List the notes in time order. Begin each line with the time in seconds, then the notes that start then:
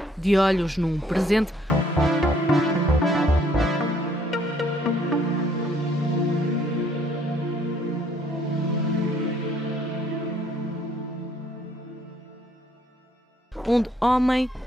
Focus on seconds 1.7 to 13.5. Already playing: D3 F3 E4, downlifter
1.70 D2 F3 G3
1.96 D2 F3 D4 E4
2.23 D2 F4
2.49 D3 F3 D4 E4 F4
2.75 F3
2.88 D2
3.02 F3 D4 E4
3.15 D3
3.28 D2
3.54 A1 F3 D4 E4
3.80 D3 A#3 F4
4.33 A#4
4.59 A#4
4.86 A#3
5.12 D4
8.01 D3 F3 A3 E4